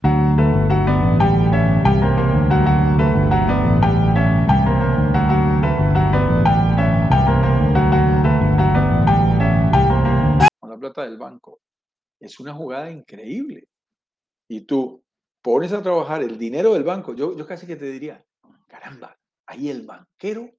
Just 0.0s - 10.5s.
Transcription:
<<
  \new Staff \with { instrumentName = "Flute" } { \time 4/4 \key g \lydian \tempo 4 = 183 r1 | r1 | r1 | r1 |
r1 | r1 | r1 | r2. r8 a''8 | }
  \new Staff \with { instrumentName = "Upright piano" } { \time 4/4 \key g \lydian <fis fis' fis''>4 <a a' b'>4 <fis fis' fis''>8 <b b' d''>4 <g g' g''>8~ | <g g' g''>8 <cis' cis'' e''>4 <g g' g''>8 <ais ais' c''>8 <ais ais' c''>4 <fis fis' fis''>8 | <fis fis' fis''>4 <a a' b'>4 <fis fis' fis''>8 <b b' d''>4 <g g' g''>8~ | <g g' g''>8 <cis' cis'' e''>4 <g g' g''>8 <ais ais' c''>8 <ais ais' c''>4 <fis fis' fis''>8 |
<fis fis' fis''>4 <a a' b'>4 <fis fis' fis''>8 <b b' d''>4 <g g' g''>8~ | <g g' g''>8 <cis' cis'' e''>4 <g g' g''>8 <ais ais' c''>8 <ais ais' c''>4 <fis fis' fis''>8 | <fis fis' fis''>4 <a a' b'>4 <fis fis' fis''>8 <b b' d''>4 <g g' g''>8~ | <g g' g''>8 <cis' cis'' e''>4 <g g' g''>8 <bes bes' c''>8 <bes bes' c''>4 <fis fis' fis''>8 | }
  \new Staff \with { instrumentName = "Fingered electric bass" } { \clef bass \time 4/4 \key g \lydian d,4. g,,4. a,,4~ | a,,4. c,4. d,4~ | d,4. g,,4. a,,4~ | a,,4. c,4. d,4~ |
d,4. g,,4. a,,4~ | a,,4. c,4. d,4~ | d,4. g,,4. a,,4~ | a,,4. c,4. d,4 | }
>>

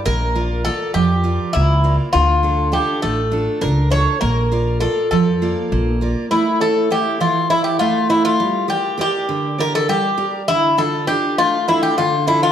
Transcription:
<<
  \new Staff \with { instrumentName = "Bouzouki" } { \time 7/8 \tempo 4 = 101 bes'4 a'8 g'4 e'8. r16 | f'4 g'8 a'4 bes'8 cis''8 | bes'4 a'8 a'4. r8 | e'8 a'8 g'8 f'8 e'16 g'16 f'8 e'16 f'16~ |
f'8 g'8 g'4 bes'16 a'16 g'8. r16 | e'8 a'8 g'8 f'8 e'16 g'16 f'8 e'16 f'16 | }
  \new Staff \with { instrumentName = "Steel-string acoustic guitar" } { \time 7/8 bes8 <f' bes' d''>8 <f' bes' d''>8 f8 <f' bes' d''>8 bes8 <f' bes' d''>8 | d8 <d' f' a'>8 <d' f' a'>8 a8 <d' f' a'>8 d'8 <d' f' a'>8 | bes8 <f' bes' d''>8 <f' bes' d''>8 f8 <bes f' d''>8 bes8 <f' bes' d''>8 | a8 <e' a' cis''>8 <e' a' cis''>8 e8 <e' a' cis''>8 a8 <e' a' cis''>8 |
g8 <g' bes' d''>8 <g' bes' d''>8 d8 <g' bes' d''>8 g8 <g' bes' d''>8 | d8 <d' f' a'>8 <d' f' a'>8 a8 <d' f' a'>8 d8 <d' f' a'>8 | }
  \new Staff \with { instrumentName = "Upright bass" } { \clef bass \time 7/8 bes,,4. f,4 cis,4 | d,4. a,,4 cis,4 | bes,,4. f,4 bes,,4 | r2. r8 |
r2. r8 | r2. r8 | }
>>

